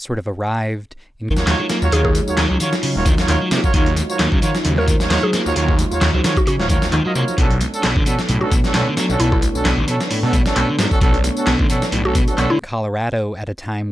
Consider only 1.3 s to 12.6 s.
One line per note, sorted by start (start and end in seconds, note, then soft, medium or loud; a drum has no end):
1.30 7.34 F#3 medium
1.30 7.34 D#4 medium
1.30 7.34 F4 medium
1.30 3.71 C#5 medium
1.36 1.45 D#2 soft
1.36 1.46 F4 medium
1.36 1.46 F#4 medium
1.36 1.46 A#4 medium
1.36 1.46 C#5 medium
1.36 snare soft
1.36 tambourine soft
1.47 1.55 D#2 medium
1.47 1.58 D#3 medium
1.47 1.58 F4 loud
1.47 1.58 F#4 loud
1.47 1.58 A#4 medium
1.47 1.58 C#5 loud
1.47 snare loud
1.47 clap loud
1.47 closed hi-hat medium
1.47 tambourine soft
1.47 high conga loud
1.59 1.66 F#3 medium
1.59 high bongo medium
1.69 1.78 A#3 medium
1.69 snare medium
1.69 closed hi-hat medium
1.69 tambourine medium
1.82 1.89 D#2 loud
1.82 1.91 F4 loud
1.82 1.91 F#4 medium
1.82 1.91 A#4 medium
1.82 1.91 C#5 loud
1.82 tambourine soft
1.92 2.20 D#2 loud
1.92 2.01 D#3 medium
1.92 2.10 F4 medium
1.92 2.10 F#4 medium
1.92 2.00 G#4 medium
1.92 2.10 A#4 medium
1.92 2.10 C#5 loud
1.92 closed hi-hat medium
1.92 tambourine soft
1.92 high bongo medium
2.05 2.11 G#4 medium
2.05 kick loud
2.15 closed hi-hat medium
2.15 tambourine medium
2.15 high conga medium
2.27 2.36 D#2 soft
2.27 2.44 F4 medium
2.27 2.43 F#4 medium
2.27 2.44 A#4 medium
2.27 2.44 C#5 loud
2.27 tambourine soft
2.37 2.46 D#2 medium
2.37 2.50 D#3 loud
2.37 snare loud
2.37 clap loud
2.37 closed hi-hat medium
2.37 tambourine soft
2.37 high bongo medium
2.50 2.57 C#2 medium
2.50 2.57 F#3 medium
2.60 2.68 D#3 medium
2.60 2.72 F4 medium
2.60 2.72 F#4 medium
2.60 2.72 A#4 medium
2.60 2.72 C#5 loud
2.60 closed hi-hat medium
2.60 tambourine medium
2.60 low conga medium
2.72 snare soft
2.72 tambourine soft
2.72 high bongo medium
2.83 2.91 C#3 medium
2.83 open hi-hat medium
2.83 tambourine soft
2.95 3.07 D#1 loud
2.95 3.05 F4 loud
2.95 3.05 F#4 medium
2.95 3.05 A#4 medium
2.95 3.05 C#5 loud
2.95 high conga loud
3.06 3.14 D#2 medium
3.06 3.14 D#3 medium
3.06 kick medium
3.06 closed hi-hat medium
3.06 tambourine medium
3.18 3.27 D#2 soft
3.18 3.27 F4 medium
3.18 3.27 F#4 medium
3.18 3.27 A#4 medium
3.18 3.27 C#5 medium
3.18 snare medium
3.18 tambourine soft
3.18 high bongo medium
3.28 3.37 D#2 medium
3.28 3.40 D#3 medium
3.28 3.40 F4 loud
3.28 3.40 F#4 medium
3.28 3.40 A#4 loud
3.28 3.40 C#5 loud
3.28 clap loud
3.28 closed hi-hat medium
3.28 tambourine soft
3.28 high conga medium
3.41 3.48 F#3 medium
3.51 3.59 C3 loud
3.51 3.59 A#3 medium
3.51 snare loud
3.51 closed hi-hat medium
3.51 tambourine medium
3.51 high bongo medium
3.63 3.73 F4 loud
3.63 3.73 F#4 medium
3.63 3.73 A#4 medium
3.63 3.73 C#5 loud
3.63 kick loud
3.63 tambourine soft
3.63 low conga medium
3.74 4.02 D#2 loud
3.74 3.82 D#3 medium
3.74 3.91 F4 loud
3.74 3.91 F#4 medium
3.74 3.91 A#4 medium
3.74 7.34 C5 medium
3.74 3.91 C#5 loud
3.74 kick loud
3.74 closed hi-hat medium
3.74 tambourine soft
3.86 closed hi-hat soft
3.96 closed hi-hat medium
3.96 tambourine medium
3.96 high bongo medium
3.96 high conga loud
4.09 4.25 F4 medium
4.09 4.25 F#4 medium
4.09 4.25 A#4 medium
4.09 4.25 C#5 loud
4.09 tambourine soft
4.19 4.28 D#2 medium
4.19 4.32 D#3 loud
4.19 snare loud
4.19 clap loud
4.19 closed hi-hat medium
4.19 tambourine soft
4.32 4.39 C#2 medium
4.32 4.39 F#3 medium
4.32 kick loud
4.32 high bongo medium
4.42 4.50 D#3 medium
4.42 4.54 F4 medium
4.42 4.54 F#4 medium
4.42 4.54 A#4 medium
4.42 4.54 C#5 loud
4.42 closed hi-hat medium
4.42 tambourine medium
4.42 low conga medium
4.55 snare soft
4.55 tambourine soft
4.65 4.93 D#2 medium
4.65 4.73 C#3 medium
4.65 closed hi-hat medium
4.65 tambourine soft
4.76 4.87 F4 medium
4.76 4.87 F#4 medium
4.76 4.87 A#4 medium
4.76 4.90 A#4 medium
4.76 4.87 C#5 loud
4.76 high bongo medium
4.76 high conga loud
4.88 4.96 D#3 medium
4.88 kick medium
4.88 closed hi-hat medium
4.88 tambourine medium
5.00 5.09 D#2 soft
5.00 5.09 F4 medium
5.00 5.09 F#4 medium
5.00 5.09 A#4 medium
5.00 5.09 C#5 medium
5.00 snare soft
5.00 tambourine soft
5.10 5.18 D#2 medium
5.10 5.22 D#3 medium
5.10 5.22 F4 loud
5.10 5.22 F#4 medium
5.10 5.22 A#4 loud
5.10 5.22 C#5 loud
5.10 snare loud
5.10 clap loud
5.10 closed hi-hat medium
5.10 tambourine soft
5.10 high bongo medium
5.10 high conga medium
5.23 5.30 F#3 medium
5.23 5.36 G#4 medium
5.33 5.41 A#3 medium
5.33 snare medium
5.33 closed hi-hat medium
5.33 tambourine medium
5.45 5.52 D#2 loud
5.45 5.54 F4 loud
5.45 5.54 F#4 medium
5.45 5.54 A#4 medium
5.45 5.54 C#5 loud
5.45 tambourine soft
5.56 5.84 D#2 loud
5.56 5.64 D#3 medium
5.56 5.73 F4 loud
5.56 5.73 F#4 medium
5.56 5.73 A#4 medium
5.56 5.73 C#5 loud
5.56 closed hi-hat medium
5.56 tambourine soft
5.56 high bongo medium
5.68 kick loud
5.78 closed hi-hat medium
5.78 tambourine medium
5.78 high conga loud
5.91 6.00 D#2 soft
5.91 6.07 F4 medium
5.91 6.07 F#4 medium
5.91 6.07 A#4 medium
5.91 6.07 C#5 loud
5.91 tambourine soft
5.91 high bongo medium
6.01 6.09 D#2 medium
6.01 6.13 D#3 loud
6.01 snare loud
6.01 clap loud
6.01 closed hi-hat medium
6.01 tambourine soft
6.14 6.20 C#2 medium
6.14 6.21 F#3 medium
6.24 6.32 D#3 medium
6.24 6.36 F4 medium
6.24 6.36 F#4 medium
6.24 6.36 A#4 medium
6.24 6.36 C#5 loud
6.24 snare loud
6.24 closed hi-hat medium
6.24 tambourine medium
6.24 low conga medium
6.37 6.44 F#4 medium
6.37 kick medium
6.37 tambourine soft
6.37 high bongo medium
6.47 6.55 C#3 medium
6.47 6.55 F#4 medium
6.47 closed hi-hat medium
6.47 tambourine soft
6.59 6.71 D#1 loud
6.59 6.68 F4 loud
6.59 6.68 F#4 medium
6.59 6.68 A#4 medium
6.59 6.68 C#5 loud
6.59 snare soft
6.59 high conga loud
6.70 6.78 D#2 medium
6.70 6.78 D#3 medium
6.70 6.87 F4 loud
6.70 6.87 F#4 medium
6.70 6.87 A#4 medium
6.70 6.87 C#5 loud
6.70 kick medium
6.70 closed hi-hat medium
6.70 tambourine medium
6.70 high bongo soft
6.82 6.90 D#2 soft
6.82 snare medium
6.82 tambourine soft
6.92 7.00 D#2 medium
6.92 7.04 D#3 medium
6.92 clap loud
6.92 closed hi-hat medium
6.92 tambourine soft
6.92 high conga medium
7.05 7.12 F#3 medium
7.05 7.14 F4 medium
7.05 7.14 F#4 medium
7.05 7.14 A#4 medium
7.05 7.14 D#5 loud
7.15 7.23 C3 medium
7.15 7.23 A#3 medium
7.15 7.35 F4 medium
7.15 7.35 F#4 medium
7.15 7.35 A#4 medium
7.15 7.35 C#5 medium
7.15 tambourine medium
7.15 high bongo medium
7.28 tambourine soft
7.28 low conga medium
7.37 7.66 B1 loud
7.37 7.46 B2 medium
7.37 12.59 B3 medium
7.37 7.55 C#4 loud
7.37 12.59 D4 medium
7.37 7.55 D4 medium
7.37 7.55 F#4 medium
7.37 7.55 A4 loud
7.37 12.59 A4 medium
7.37 12.59 C#5 medium
7.37 kick loud
7.37 closed hi-hat medium
7.37 tambourine soft
7.51 closed hi-hat soft
7.61 closed hi-hat medium
7.61 tambourine medium
7.61 high bongo soft
7.61 high conga medium
7.73 7.89 C#4 medium
7.73 7.89 D4 medium
7.73 7.89 F#4 medium
7.73 7.89 A4 loud
7.73 tambourine soft
7.83 7.91 B1 medium
7.83 7.95 B2 loud
7.83 snare loud
7.83 clap loud
7.83 closed hi-hat medium
7.83 tambourine soft
7.96 8.02 A1 medium
7.96 8.02 D3 medium
7.96 kick loud
8.05 8.14 B2 medium
8.05 8.18 C#4 medium
8.05 8.18 D4 medium
8.05 8.18 F#4 medium
8.05 8.18 A4 loud
8.05 closed hi-hat medium
8.05 tambourine medium
8.05 high bongo medium
8.05 low conga medium
8.19 snare soft
8.19 tambourine soft
8.29 8.57 B1 medium
8.29 8.37 A2 medium
8.29 closed hi-hat medium
8.29 tambourine soft
8.41 8.51 C#4 loud
8.41 8.51 D4 medium
8.41 8.54 F#4 loud
8.41 8.51 F#4 medium
8.41 8.51 A4 loud
8.41 high bongo soft
8.41 high conga medium
8.51 8.60 B2 medium
8.51 kick loud
8.51 closed hi-hat medium
8.51 tambourine medium
8.64 8.72 B1 soft
8.64 8.73 C#4 medium
8.64 8.73 D4 medium
8.64 8.73 F#4 medium
8.64 8.73 A4 medium
8.64 snare soft
8.64 tambourine soft
8.74 8.82 B1 medium
8.74 8.86 B2 medium
8.74 8.86 C#4 loud
8.74 8.86 D4 medium
8.74 8.86 F#4 medium
8.74 8.86 A4 loud
8.74 snare loud
8.74 clap loud
8.74 closed hi-hat medium
8.74 tambourine soft
8.74 high conga medium
8.87 8.93 D3 medium
8.87 high bongo medium
8.97 9.05 F#3 medium
8.97 snare medium
8.97 closed hi-hat medium
8.97 tambourine medium
9.09 9.16 B1 loud
9.09 9.18 C#4 loud
9.09 9.18 D4 medium
9.09 9.18 F#4 medium
9.09 9.18 A4 loud
9.09 tambourine soft
9.20 9.48 B1 loud
9.20 9.28 B2 medium
9.20 9.37 C#4 loud
9.20 9.37 D4 medium
9.20 9.28 E4 loud
9.20 9.37 F#4 medium
9.20 9.37 A4 loud
9.20 closed hi-hat medium
9.20 tambourine soft
9.20 high bongo soft
9.32 9.39 E4 medium
9.32 kick loud
9.42 closed hi-hat medium
9.42 tambourine medium
9.42 high conga medium
9.55 9.63 B1 soft
9.55 9.71 C#4 medium
9.55 9.71 D4 medium
9.55 9.71 F#4 medium
9.55 9.71 A4 loud
9.55 tambourine soft
9.65 9.73 B1 medium
9.65 9.77 B2 loud
9.65 snare loud
9.65 clap loud
9.65 closed hi-hat medium
9.65 tambourine soft
9.65 high bongo medium
9.78 9.84 A1 medium
9.78 9.84 D3 medium
9.88 9.96 B2 medium
9.88 9.99 C#4 medium
9.88 9.99 D4 medium
9.88 9.99 F#4 medium
9.88 9.99 A4 medium
9.88 closed hi-hat medium
9.88 tambourine medium
9.88 low conga medium
10.00 snare soft
10.00 tambourine soft
10.00 high bongo medium
10.11 10.19 A2 medium
10.11 open hi-hat medium
10.11 tambourine soft
10.23 10.35 B2 loud
10.23 10.32 C#4 medium
10.23 10.32 D4 medium
10.23 10.32 F#4 medium
10.23 10.32 A4 loud
10.23 high conga medium
10.33 10.41 B1 medium
10.33 10.41 B2 medium
10.33 kick loud
10.33 closed hi-hat medium
10.33 tambourine medium
10.46 10.54 B1 soft
10.46 10.55 C#4 medium
10.46 10.55 D4 medium
10.46 10.55 F#4 medium
10.46 10.55 A4 medium
10.46 snare medium
10.46 tambourine soft
10.46 high bongo medium
10.56 10.64 B1 medium
10.56 10.68 B2 medium
10.56 10.67 C#4 loud
10.56 10.67 D4 loud
10.56 10.67 F#4 medium
10.56 10.67 A4 loud
10.56 clap loud
10.56 closed hi-hat medium
10.56 tambourine soft
10.56 high conga medium
10.69 10.75 D3 medium
10.78 10.87 G#2 medium
10.78 10.87 F#3 medium
10.78 snare loud
10.78 closed hi-hat medium
10.78 tambourine medium
10.78 high bongo medium
10.91 11.00 C#4 loud
10.91 11.00 D4 medium
10.91 11.00 F#4 medium
10.91 11.00 A4 loud
10.91 kick loud
10.91 tambourine soft
10.91 low conga medium
11.01 11.29 B1 loud
11.01 11.10 B2 medium
11.01 11.19 C#4 loud
11.01 11.19 D4 medium
11.01 11.19 F#4 medium
11.01 11.19 A4 loud
11.01 kick loud
11.01 closed hi-hat medium
11.01 tambourine soft
11.14 closed hi-hat soft
11.24 closed hi-hat medium
11.24 tambourine medium
11.24 high bongo medium
11.24 high conga medium
11.37 11.53 C#4 medium
11.37 11.53 D4 medium
11.37 11.53 F#4 medium
11.37 11.53 A4 loud
11.37 tambourine soft
11.47 11.55 B1 medium
11.47 11.59 B2 loud
11.47 snare loud
11.47 clap loud
11.47 closed hi-hat medium
11.47 tambourine soft
11.59 11.66 A1 medium
11.59 11.66 D3 medium
11.59 kick loud
11.59 high bongo medium
11.69 11.78 B2 medium
11.69 11.81 C#4 medium
11.69 11.81 D4 medium
11.69 11.81 F#4 medium
11.69 11.81 A4 loud
11.69 closed hi-hat medium
11.69 tambourine medium
11.69 low conga medium
11.82 snare soft
11.82 tambourine soft
11.92 12.20 B1 medium
11.92 12.00 A2 medium
11.92 closed hi-hat medium
11.92 tambourine soft
12.05 12.14 C#4 loud
12.05 12.14 D4 medium
12.05 12.18 F#4 medium
12.05 12.14 F#4 medium
12.05 12.14 A4 loud
12.05 high bongo medium
12.05 high conga medium
12.15 12.23 B2 medium
12.15 kick loud
12.15 closed hi-hat medium
12.15 tambourine medium
12.28 12.36 B1 soft
12.28 12.36 C#4 medium
12.28 12.36 D4 medium
12.28 12.36 F#4 medium
12.28 12.36 A4 loud
12.28 closed hi-hat soft
12.28 tambourine soft
12.38 12.46 B1 medium
12.38 12.49 B2 medium
12.38 12.49 C#4 loud
12.38 12.49 D4 loud
12.38 12.49 F#4 loud
12.38 12.49 A4 loud
12.38 clap loud
12.38 closed hi-hat medium
12.38 tambourine soft
12.38 high bongo medium
12.38 high conga medium
12.50 12.57 D3 medium
12.50 12.59 E4 loud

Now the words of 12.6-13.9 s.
Colorado at a time